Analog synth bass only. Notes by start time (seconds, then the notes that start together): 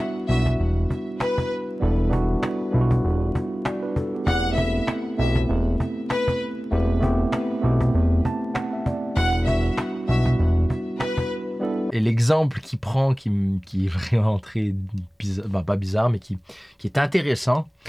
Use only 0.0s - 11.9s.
0.29 B1
0.60 E1
1.82 E1
2.74 B1
3.05 E1
4.27 E1
5.19 B1
5.49 E1
6.72 E1
7.64 B1
7.94 E1
9.17 E1
10.09 B1
10.39 E1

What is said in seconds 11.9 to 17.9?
Et l'exemple qu'il prend, qui, qui est vraiment très bizarre, ben, pas bizarre, mais qui, qui est intéressant,